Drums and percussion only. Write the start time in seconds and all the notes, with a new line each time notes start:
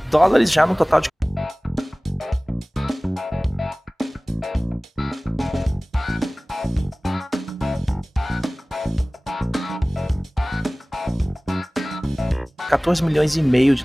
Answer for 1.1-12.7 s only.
1.22 kick, closed hi-hat
1.50 closed hi-hat
1.77 snare, closed hi-hat
2.05 closed hi-hat
2.21 closed hi-hat
2.32 kick, closed hi-hat
2.61 closed hi-hat
2.76 closed hi-hat
2.88 snare, closed hi-hat
3.17 closed hi-hat
3.44 kick, closed hi-hat
3.72 closed hi-hat
4.00 snare, closed hi-hat
4.28 closed hi-hat
4.43 closed hi-hat
4.55 kick, closed hi-hat
4.84 closed hi-hat
5.11 snare
5.39 snare
5.54 snare
5.66 kick, closed hi-hat, muted conga, shaker
5.81 closed hi-hat, shaker
5.93 kick, open hi-hat, muted conga
6.09 shaker
6.22 snare, clap, closed hi-hat, high conga, shaker
6.37 shaker
6.49 open hi-hat
6.64 shaker
6.77 kick, closed hi-hat, muted conga, shaker
6.92 shaker
7.05 closed hi-hat, muted conga, shaker
7.20 shaker
7.32 snare, clap, closed hi-hat, high conga, shaker
7.48 closed hi-hat, high conga, shaker
7.61 open hi-hat
7.75 shaker
7.88 kick, closed hi-hat, muted conga, shaker
8.03 closed hi-hat, shaker
8.16 kick, open hi-hat
8.31 shaker
8.43 snare, clap, closed hi-hat, high conga, shaker
8.59 shaker
8.71 open hi-hat
8.86 shaker
8.98 kick, closed hi-hat, muted conga, shaker
9.14 shaker
9.27 closed hi-hat, muted conga, shaker
9.42 shaker
9.54 snare, clap, closed hi-hat, high conga, shaker
9.69 high conga, shaker
9.82 kick, open hi-hat
9.97 shaker
10.09 kick, closed hi-hat, muted conga, shaker
10.24 closed hi-hat, shaker
10.37 kick, open hi-hat
10.52 shaker
10.65 snare, clap, closed hi-hat, high conga, shaker
10.80 shaker
10.93 open hi-hat
11.08 shaker
11.20 kick, closed hi-hat, muted conga, shaker
11.36 shaker
11.48 closed hi-hat, muted conga, shaker
11.63 shaker
11.76 snare, clap, closed hi-hat, high conga, shaker
11.91 closed hi-hat, high conga, shaker
12.03 open hi-hat
12.18 shaker
12.31 kick, closed hi-hat, muted conga, shaker
12.46 shaker
12.58 open hi-hat, muted conga, shaker